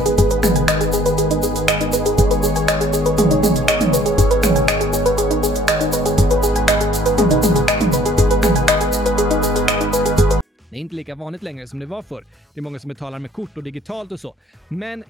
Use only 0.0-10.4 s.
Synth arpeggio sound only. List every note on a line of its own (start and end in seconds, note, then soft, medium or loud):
0.06 0.11 G#4 medium
0.18 0.23 G#4 loud
0.31 0.34 B4 medium
0.43 0.48 G#4 medium
0.56 0.59 G#5 medium
0.68 0.73 D#5 loud
0.81 0.88 G#4 medium
0.93 1.01 G#4 medium
1.06 1.09 B4 loud
1.18 1.23 G#4 loud
1.31 1.34 D#4 loud
1.43 1.48 G#4 medium
1.68 1.73 D#5 loud
1.81 1.86 D#4 medium
1.93 2.01 B4 medium
2.06 2.11 G#4 loud
2.18 2.23 G#4 loud
2.31 2.34 B4 medium
2.43 2.48 G#4 medium
2.56 2.59 G#5 medium
2.68 2.73 D#5 loud
2.81 2.88 G#4 medium
2.93 3.01 G#4 medium
3.06 3.09 B4 loud
3.18 3.23 G#4 loud
3.31 3.34 D#4 medium
3.43 3.48 G#4 medium
3.68 3.73 D#5 loud
3.81 3.86 D#4 medium
3.93 4.01 B4 medium
4.06 4.11 G#4 medium
4.18 4.23 G#4 loud
4.31 4.34 B4 medium
4.43 4.48 G#4 medium
4.56 4.59 G#5 medium
4.68 4.73 D#5 loud
4.81 4.88 G#4 medium
4.93 5.01 G#4 medium
5.06 5.09 B4 loud
5.18 5.23 G#4 loud
5.31 5.34 D#4 loud
5.43 5.48 G#4 medium
5.68 5.73 D#5 loud
5.81 5.86 D#4 medium
5.93 6.01 B4 medium
6.06 6.11 G#4 loud
6.18 6.23 G#4 loud
6.31 6.34 B4 medium
6.43 6.48 G#4 medium
6.56 6.59 G#5 medium
6.68 6.73 D#5 loud
6.81 6.88 G#4 medium
7.06 7.09 B4 loud
7.18 7.23 G#4 loud
7.31 7.34 D#4 loud
7.43 7.48 G#4 medium
7.56 7.63 G#4 medium
7.68 7.73 D#5 loud
7.81 7.86 D#4 medium
7.93 8.01 B4 medium
8.06 8.11 G#4 loud
8.18 8.23 G#4 loud
8.31 8.34 B4 medium
8.43 8.48 G#4 medium
8.56 8.59 G#5 medium
8.68 8.73 D#5 loud
8.81 8.88 G#4 medium
9.06 9.09 B4 loud
9.18 9.23 G#4 loud
9.31 9.34 D#4 loud
9.43 9.48 G#4 medium
9.56 9.63 G#4 medium
9.68 9.73 D#5 loud
9.81 9.86 D#4 medium
9.93 10.01 B4 medium
10.06 10.11 G#4 loud
10.18 10.23 G#4 loud
10.31 10.34 B4 medium